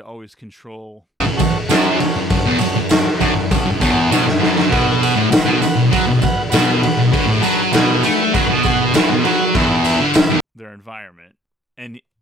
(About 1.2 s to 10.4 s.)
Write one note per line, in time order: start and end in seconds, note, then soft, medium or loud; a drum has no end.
1.25 1.38 F#2 medium
1.36 1.58 F#4 loud
1.36 1.58 A4 loud
1.36 1.58 C#5 loud
1.36 muted distorted electric guitar stroke medium
1.36 ride medium
1.36 tambourine medium
1.40 kick medium
1.68 1.99 F#2 medium
1.68 1.89 F#4 loud
1.68 1.89 A4 loud
1.68 1.90 C#5 loud
1.68 snare loud
1.68 ride medium
1.68 tambourine medium
1.98 2.19 F#4 medium
1.98 2.19 A4 medium
1.98 2.19 C#5 medium
1.98 muted distorted electric guitar stroke medium
1.98 ride medium
2.16 2.30 F#2 medium
2.29 2.45 F#2 medium
2.29 2.49 F#4 loud
2.29 2.49 A4 loud
2.29 2.50 C#5 loud
2.29 kick loud
2.29 ride medium
2.29 tambourine soft
2.46 2.59 E2 loud
2.58 2.74 F#2 medium
2.58 2.79 F#4 medium
2.58 2.79 A4 medium
2.58 2.79 C#5 medium
2.58 ride medium
2.58 tambourine medium
2.76 2.99 F#2 medium
2.89 3.09 F#4 medium
2.89 3.10 A4 medium
2.89 3.10 C#5 loud
2.89 snare loud
2.89 ride loud
2.89 tambourine medium
3.20 3.34 F#2 loud
3.20 3.40 F#4 medium
3.20 3.40 A4 medium
3.20 3.40 C#5 medium
3.20 kick medium
3.20 ride medium
3.20 tambourine medium
3.35 3.50 F#2 medium
3.51 3.65 F#2 medium
3.51 3.70 F#4 medium
3.51 3.71 A4 medium
3.51 3.71 C#5 medium
3.51 kick loud
3.51 ride medium
3.51 tambourine medium
3.66 3.80 F#2 medium
3.80 4.10 E2 loud
3.80 4.00 F#4 loud
3.80 4.00 A4 loud
3.80 4.01 C#5 loud
3.80 kick medium
3.80 ride medium
3.80 tambourine medium
4.10 4.25 B2 loud
4.10 4.30 F#4 loud
4.10 4.31 A4 loud
4.10 4.31 C#5 loud
4.10 snare medium
4.10 tambourine loud
4.26 4.38 F#2 medium
4.26 snare medium
4.39 4.69 F#2 loud
4.39 4.61 F#4 medium
4.39 4.61 A4 medium
4.39 4.61 B4 medium
4.39 snare medium
4.59 snare medium
4.70 5.15 B2 loud
4.70 4.91 F#4 loud
4.70 4.91 B4 medium
4.70 4.91 F#5 loud
4.70 kick loud
4.70 ride medium
5.02 5.22 F#4 medium
5.02 5.21 B4 medium
5.02 5.22 F#5 medium
5.02 ride medium
5.02 tambourine medium
5.16 5.30 A2 medium
5.30 5.51 F#4 medium
5.30 5.51 B4 medium
5.30 5.51 F#5 medium
5.30 muted distorted electric guitar stroke soft
5.30 snare loud
5.30 ride medium
5.30 tambourine medium
5.45 5.60 B2 medium
5.61 5.81 F#4 medium
5.61 5.82 B4 medium
5.61 5.82 F#5 medium
5.61 muted distorted electric guitar stroke medium
5.61 ride medium
5.61 tambourine medium
5.75 5.91 B2 medium
5.91 6.06 F#3 loud
5.91 6.12 F#4 medium
5.91 6.12 B4 medium
5.91 6.13 F#5 medium
5.91 kick loud
5.91 ride medium
5.91 tambourine medium
6.07 6.20 B2 medium
6.22 6.42 F#4 loud
6.22 6.42 B4 loud
6.22 6.43 F#5 loud
6.22 muted distorted electric guitar stroke medium
6.22 kick medium
6.22 ride medium
6.22 tambourine medium
6.50 6.82 B2 loud
6.50 6.71 F#4 loud
6.50 6.71 B4 loud
6.50 6.72 F#5 loud
6.50 ride loud
6.50 tambourine loud
6.54 snare loud
6.82 7.02 F#4 medium
6.82 7.02 B4 medium
6.82 7.02 F#5 medium
6.82 muted distorted electric guitar stroke medium
6.82 ride medium
6.97 7.12 B2 medium
7.11 7.27 D3 loud
7.11 7.32 F#4 loud
7.11 7.32 B4 medium
7.11 7.32 C#5 loud
7.11 kick loud
7.11 ride loud
7.27 7.42 A2 loud
7.40 7.72 F#3 loud
7.40 7.62 F#4 medium
7.40 7.62 B4 medium
7.40 7.62 A5 loud
7.40 ride medium
7.40 tambourine medium
7.71 8.02 B2 medium
7.71 7.92 F#4 medium
7.71 7.92 B4 medium
7.71 7.93 F#5 loud
7.71 snare loud
7.71 ride loud
7.71 tambourine medium
8.03 8.33 A3 medium
8.03 8.23 F#4 medium
8.03 8.23 B4 medium
8.03 8.24 G#5 loud
8.03 ride medium
8.03 tambourine medium
8.33 8.48 F#3 loud
8.33 8.53 F#4 medium
8.33 8.54 B4 medium
8.33 8.54 F#5 medium
8.33 kick loud
8.33 ride medium
8.33 tambourine medium
8.49 8.94 B2 loud
8.63 8.84 F#4 loud
8.63 8.85 B4 loud
8.63 8.84 F#5 loud
8.63 kick medium
8.63 ride medium
8.63 tambourine medium
8.94 9.09 E3 loud
8.94 9.14 F#4 loud
8.94 9.14 B4 medium
8.94 9.15 G#5 loud
8.94 snare loud
8.94 ride loud
8.94 tambourine medium
9.10 9.24 B2 loud
9.24 9.54 F#3 medium
9.24 9.44 F#4 medium
9.24 9.45 B4 medium
9.24 9.45 F#5 loud
9.24 ride medium
9.54 9.99 E2 loud
9.54 9.75 E4 loud
9.54 9.75 B4 medium
9.54 9.76 E5 loud
9.54 kick loud
9.54 ride medium
9.84 10.05 E4 medium
9.84 10.06 B4 medium
9.84 10.06 E5 loud
9.84 ride medium
9.84 tambourine medium
9.99 10.14 D3 medium
10.14 10.35 E4 medium
10.14 10.35 B4 medium
10.14 10.35 E5 medium
10.14 muted distorted electric guitar stroke medium
10.14 snare loud
10.14 ride loud
10.14 tambourine medium
10.30 10.40 E2 loud